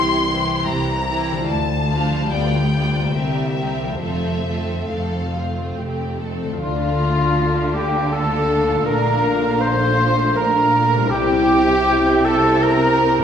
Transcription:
Already playing: cello section C2, double bass section C2, harp C3 E4 G4 C5, viola section E3 E4, violin section G4 C5 C6
0.30 viola section E3 E4, violin section G4 C5
0.68 double bass section C2, cello section C2, violin section A#5
1.08 viola section E3 E4, violin section G4 C5
1.31 harp D3
1.35 harp D4
1.40 harp F4
1.44 double bass section D2, harp F5
1.48 cello section D2, violin section A5
1.89 viola section F3 D4, violin section F4 F5
2.12 harp D3
2.17 harp B3
2.21 harp G4
2.26 harp F5
2.30 double bass section D2, cello section D2, viola section G3 B3, violin section F4 D5 G5
2.71 viola section G3 B3, violin section F4 D5
2.96 harp C3
3.01 harp A#3
3.05 harp G4
3.09 harp C5, violin section E5
3.14 cello section C2, double bass section C2, viola section G3 C4, violin section G4 A#4
3.57 viola section G3 C4, violin section G4 A#4
3.83 harp F3
3.87 harp A3
3.92 harp A4
3.96 harp C5
4.01 double bass section F1, cello section F2, viola section A3 C4, violin section F4 A4 E5
4.46 viola section A3 C4, violin section F4 A4
4.89 double bass section F1, cello section F2, violin section A4 F5
5.33 viola section A3 C4, violin section F4
5.76 double bass section F1, cello section F2, violin section G4
6.19 viola section A3 C4, violin section A4
6.43 harp D3
6.48 harp A3
6.52 harp F4
6.57 cello section D3, french horn section A3 D4, clarinet F4, cor anglais F4, harp D5
6.61 double bass section D2, viola section A3 D4, trumpet section F4, violin section F4 F5, flute F5
7.75 clarinet G4, violin section G4, cor anglais G4, trumpet section G4, flute G5
8.12 french horn section A3 D4, clarinet A4, violin section A4, trumpet section A4, cor anglais A4, flute A5
8.69 harp A#2
8.73 harp A3
8.78 harp F4
8.82 french horn section A3 D4, cor anglais A#4, clarinet A#4, trumpet section A#4, harp D5
8.87 double bass section A#1, cello section A#2, violin section A#4, flute A#5
9.61 clarinet C5, trumpet section C5, cor anglais C5, violin section C5, flute C6
10.36 french horn section A3 D4, cor anglais A#4, clarinet A#4, trumpet section A#4, violin section A#4, flute A#5
10.93 harp C3
10.97 harp G3
11.02 harp E4
11.06 harp C5, violin section E5, flute G5
11.10 double bass section C2, cello section C3, french horn section G3 E4, viola section C4 G4, cor anglais G4, clarinet G4, trumpet section G4, violin section G4
12.25 clarinet A4, cor anglais A4, trumpet section A4, violin section A4, flute A5
12.62 violin section A#4, clarinet A#4, cor anglais A#4, trumpet section A#4, flute A#5
13.18 harp A2

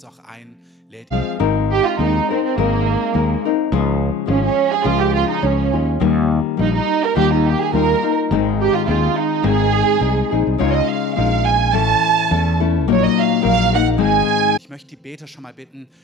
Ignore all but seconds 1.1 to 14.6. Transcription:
Already playing: fretless electric bass C2, violin section F5
1.12 nylon-string guitar F3 G#3 C4 G#4
1.39 fretless electric bass G#1, nylon-string guitar G#3 C4 D#4 A#4
1.73 violin section G4
1.85 violin section F4
1.99 fretless electric bass D#2, nylon-string guitar G#3 C4 D#4 A#4, violin section D#4
2.30 violin section C4, nylon-string guitar C4 D#4 A#4
2.46 violin section C4
2.58 fretless electric bass G#1, nylon-string guitar G#3 C4 D#4 A#4, violin section A#3
3.14 fretless electric bass D#2, nylon-string guitar G#3 C4 D#4 A#4
3.45 nylon-string guitar C4 D#4 A#4
3.72 fretless electric bass C#2, nylon-string guitar C#3 F3 G#3 C#4 F4
4.26 fretless electric bass G#1, nylon-string guitar F3 G#3 C#4 F4
4.30 violin section C#4
4.46 violin section C#4
4.72 violin section G#4
4.84 fretless electric bass C#2, nylon-string guitar C#3 F3 G#3 C#4 F4, violin section F4
5.01 violin section G4
5.15 violin section F4
5.29 violin section D#4
5.42 fretless electric bass C#2, nylon-string guitar F3 G#3 C#4 F4, violin section C#4
5.73 fretless electric bass D#2, nylon-string guitar G#3 C#4 F4
6.00 fretless electric bass D#2, nylon-string guitar D#3 G3 A#3 D#4 F4
6.57 fretless electric bass A#1, nylon-string guitar G3 A#3 D#4 F4, violin section D#4
6.76 violin section D#4
7.04 violin section A#4
7.15 fretless electric bass D#2, nylon-string guitar D#3 G3 A#3 D#4 F4, violin section G4
7.33 violin section D#4
7.48 violin section G4
7.61 violin section G#4
7.73 fretless electric bass D#2, nylon-string guitar G3 A#3 D#4 F4, violin section A#4
8.03 nylon-string guitar A#3 D#4 F4
8.31 fretless electric bass G#1, nylon-string guitar G#2 D#3 G#3 C4 D#4 G#4
8.62 violin section G4
8.74 violin section F4
8.88 fretless electric bass D#2, nylon-string guitar G#3 C4 D#4 G#4, violin section F4
9.17 violin section D#4
9.43 fretless electric bass G#1, nylon-string guitar G#2 D#3 G#3 C4 D#4 G#4, violin section G#4
9.99 fretless electric bass C2, nylon-string guitar G#3 C4 D#4 G#4
10.31 fretless electric bass A#1, nylon-string guitar G#3 C4 D#4 G#4
10.47 fretless electric bass C2
10.58 fretless electric bass C#2, nylon-string guitar C#3 G#3 C#4 D#4 F4, violin section C#5
10.74 violin section D#5
10.89 violin section F5
11.15 fretless electric bass A#1, nylon-string guitar G#3 C#4 D#4 F4, violin section F5
11.46 violin section G#5
11.72 fretless electric bass A1, nylon-string guitar A2 E3 A3 C#4 E4 A4, violin section A5
12.31 fretless electric bass E2, nylon-string guitar A3 C#4 E4 A4
12.60 nylon-string guitar A3 C#4 E4 A4
12.88 fretless electric bass A#1, nylon-string guitar A#2 F#3 A#3 D#4 A#4
12.92 violin section C#5
13.06 violin section D#5
13.20 violin section F5
13.42 fretless electric bass A#1, nylon-string guitar F#3 A#3 D#4 A#4
13.46 violin section F5
13.73 nylon-string guitar A#3 D#4 A#4, violin section F#5
13.98 fretless electric bass G#1, nylon-string guitar G#2 D#3 G#3 C4 D#4 G#4, violin section G#5

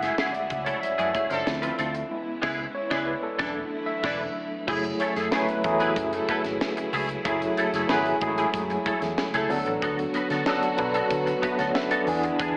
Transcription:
Already playing: string section C#3 F#3 E4 G#4, tine electric piano G#3 A3 E4 F#5
0.00 clean electric guitar A3 E4 G#4, tine electric piano E5, snare, closed hi-hat
0.18 clean electric guitar A3 E4 G#4, snare
0.32 tine electric piano D5, muted clean electric guitar stroke, closed hi-hat
0.50 fingered electric bass C#2, muted clean electric guitar stroke, kick, closed hi-hat
0.64 clean electric guitar A3 E4 A4, tine electric piano C#5, closed hi-hat
0.81 tine electric piano E5, muted clean electric guitar stroke, muted fingered electric bass stroke, closed hi-hat
0.98 fingered electric bass F#2, horn section E3 C#4 A4, clean electric guitar A3 E4 G#4, closed hi-hat
1.14 clean electric guitar A3 E4 G#4, kick, closed hi-hat
1.30 fingered electric bass F#1, horn section F3 D4 A4, muted clean electric guitar stroke, snare, closed hi-hat
1.45 fingered electric bass D2, string section D3 F3 A3 C4 D4, tine electric piano F3 C4 E4, muted clean electric guitar stroke, snare
1.62 clean electric guitar C4 F4 B4, closed hi-hat
1.78 fingered electric bass D2, clean electric guitar C4 F4 A4, closed hi-hat
1.95 muted clean electric guitar stroke, closed hi-hat
2.10 string section C#3 E3 G#3 B3 E4, tine electric piano G#3 B3 E4
2.42 fingered electric bass C#2, horn section G#3 E4 B4, clean electric guitar B3 E4 G#4, kick, snare, crash
2.75 tine electric piano C#5
2.90 fingered electric bass C#2, horn section G#3 E4 B4, clean electric guitar B3 E4 G#4, tine electric piano D5, kick, snare
3.06 tine electric piano B4
3.23 tine electric piano A4
3.38 fingered electric bass E1, string section D3 A3 E4, horn section E3 D4 A4, tine electric piano F#3 A3 D4, clean electric guitar D4 E4 A4, kick, snare
3.86 tine electric piano E5
4.04 fingered electric bass E1, horn section E3 D4 B4, clean electric guitar D4 E4 A4, kick, snare, crash
4.67 fingered electric bass F#1, string section C#3 F#3 A3 E4 G#4, tine electric piano F#3 A3 E4 G#4, clean electric guitar A3 E4 G#4, kick, crash
4.84 closed hi-hat
5.00 clean electric guitar A3 E4 A4, horn section C#4 C#5, closed hi-hat
5.16 fingered electric bass F#2, horn section A3 A4, clean electric guitar A3 E4 G#4, snare, closed hi-hat
5.31 tine electric piano F#3 A3 E4 B4, clean electric guitar A3 E4 G#4, horn section C#4 C#5, snare
5.48 horn section B3 B4, muted clean electric guitar stroke, closed hi-hat
5.64 fingered electric bass E2, tine electric piano F#3 A3 E4 G#4, muted clean electric guitar stroke, kick, closed hi-hat
5.80 clean electric guitar A3 E4 G#4, horn section B3 B4, closed hi-hat
5.96 fingered electric bass F#2, kick, closed hi-hat
6.13 horn section A3 A4, muted clean electric guitar stroke, closed hi-hat
6.29 clean electric guitar A3 E4 A4, horn section B3 B4, kick, closed hi-hat
6.44 fingered electric bass G#1, muted clean electric guitar stroke, snare, closed hi-hat
6.61 snare
6.77 muted clean electric guitar stroke, closed hi-hat
6.93 fingered electric bass C#2, clean electric guitar A3 E4 G#4, open hi-hat
7.09 muted clean electric guitar stroke, closed hi-hat
7.25 fingered electric bass F#1, tine electric piano F#3 A3 E4 G#4, clean electric guitar A3 E4 G#4, kick, closed hi-hat
7.42 closed hi-hat
7.57 clean electric guitar A3 E4 A4, closed hi-hat
7.73 fingered electric bass F#1, horn section A3 A4, clean electric guitar A3 E4 G#4, snare, closed hi-hat
7.88 fingered electric bass G#1, tine electric piano F#3 A3 E4 G#4, clean electric guitar A3 E4 G#4, horn section B3 B4, snare
8.06 muted clean electric guitar stroke, closed hi-hat
8.20 fingered electric bass A1, tine electric piano F#3 G#3 E4 G#4, muted clean electric guitar stroke, kick, closed hi-hat
8.27 tine electric piano A3
8.38 clean electric guitar A3 E4 G#4, closed hi-hat
8.54 fingered electric bass F#2, kick, closed hi-hat
8.70 muted clean electric guitar stroke, closed hi-hat
8.86 clean electric guitar A3 E4 A4, kick, closed hi-hat
9.02 fingered electric bass E2, muted clean electric guitar stroke, snare, closed hi-hat
9.18 muted clean electric guitar stroke, snare
9.34 fingered electric bass C#2, horn section A3 A4, clean electric guitar A3 E4 G#4, closed hi-hat
9.49 fingered electric bass D2, string section D3 B3 F#4, tine electric piano F#3 B3 D4 A4, muted clean electric guitar stroke, open hi-hat
9.66 fingered electric bass A1, muted clean electric guitar stroke, closed hi-hat
9.82 fingered electric bass D2, clean electric guitar B3 F#4 A4, kick, closed hi-hat
9.99 closed hi-hat
10.14 clean electric guitar B3 F#4 B4, closed hi-hat
10.30 fingered electric bass D3, clean electric guitar B3 F#4 A4, snare, closed hi-hat
10.46 tine electric piano F#3 B3 D4 A4, clean electric guitar B3 F#4 A4, snare
10.63 muted clean electric guitar stroke, closed hi-hat
10.77 fingered electric bass B2, tine electric piano F#3 B3 D4 B4, muted clean electric guitar stroke, kick, closed hi-hat
10.94 clean electric guitar B3 F#4 A4, closed hi-hat
11.10 fingered electric bass D3, muted clean electric guitar stroke, kick, closed hi-hat
11.26 muted clean electric guitar stroke, closed hi-hat
11.42 clean electric guitar B3 F#4 B4, tine electric piano E5 A5, kick, closed hi-hat
11.58 fingered electric bass D2, clean electric guitar B3 F#4 A4, tine electric piano C#5 F#5, snare, closed hi-hat
11.74 tine electric piano B4 E5, muted clean electric guitar stroke, snare
11.91 clean electric guitar B3 F#4 A4, tine electric piano A4 D5, closed hi-hat
12.07 fingered electric bass E2, tine electric piano E3 B3 D4 G#4, string section E3 E4 G#4, muted clean electric guitar stroke, open hi-hat
12.23 muted clean electric guitar stroke, closed hi-hat
12.39 fingered electric bass E2, clean electric guitar B3 D4 G#4, kick, closed hi-hat

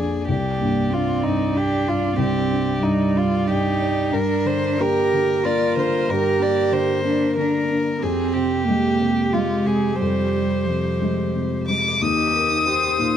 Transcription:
Already playing: felt piano A#1 F2, violin G#4, viola D5
0.00 felt piano D4
0.27 felt piano C2, violin G4, viola D5
0.58 felt piano G2, cello A#3
0.89 cello C4, felt piano D4, violin F4
1.23 felt piano G2, violin D#4
1.55 cello D4, felt piano D4, violin G4
1.86 felt piano G2, violin F4
2.17 felt piano C2, cello C4, violin G4
2.51 felt piano D4
2.82 felt piano G2, cello G3, violin D#4
3.16 felt piano D4, violin F4
3.47 felt piano G2, cello D#4, violin G4
3.82 felt piano D5
4.11 felt piano G2, cello D4, viola A#4, violin A#4
4.45 felt piano D3, violin C5
4.80 felt piano A#3, cello G4, violin A#4
5.13 felt piano D3
5.43 felt piano A#3, cello F4, violin D5
5.76 felt piano D3, violin C5
6.08 felt piano G2, cello G4, violin A#4
6.39 felt piano A#3, violin D5
6.71 felt piano D3, violin C5
7.05 felt piano A#3, cello D4
7.37 felt piano D3, cello D4, violin A#4
7.70 felt piano A#3
8.00 felt piano F2, cello C4, viola G4, violin G#4
8.34 felt piano C3, violin G4
8.65 felt piano G#3, cello A#3
9.00 felt piano C3
9.32 cello G#3, felt piano G#3, violin F4
9.65 felt piano C3, violin G#4
9.97 felt piano F2, cello G3
10.02 violin C5
10.34 felt piano G3
10.65 felt piano C3, cello F3
11.02 felt piano G#3
11.35 felt piano C3
11.68 felt piano G#3, violin D6
12.01 felt piano D#2, cello D#4, vibraphone D#4, viola G4, violin D#6
12.18 vibraphone D#5
12.34 vibraphone G4, felt piano A#4
12.50 vibraphone D#4
12.66 felt piano G4, cello G4, viola C5
12.83 vibraphone G4
12.99 felt piano A#2, vibraphone D#4, cello F4

